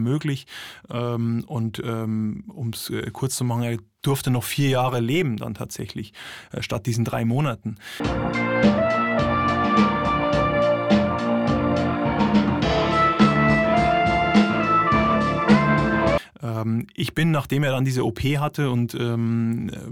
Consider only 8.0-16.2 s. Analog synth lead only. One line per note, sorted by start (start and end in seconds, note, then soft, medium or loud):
8.35 8.65 C5 medium
8.64 8.79 D5 medium
8.78 9.17 E5 loud
9.18 12.01 D5 loud
12.92 13.04 E5 medium
13.20 13.73 E5 loud
13.74 14.62 F5 loud
14.60 14.86 E5 loud
14.87 15.43 D5 loud
15.48 16.02 C5 medium
16.04 16.18 D5 medium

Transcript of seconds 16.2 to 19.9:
Ähm, ich bin, nachdem er dann diese OP hatte und ähm,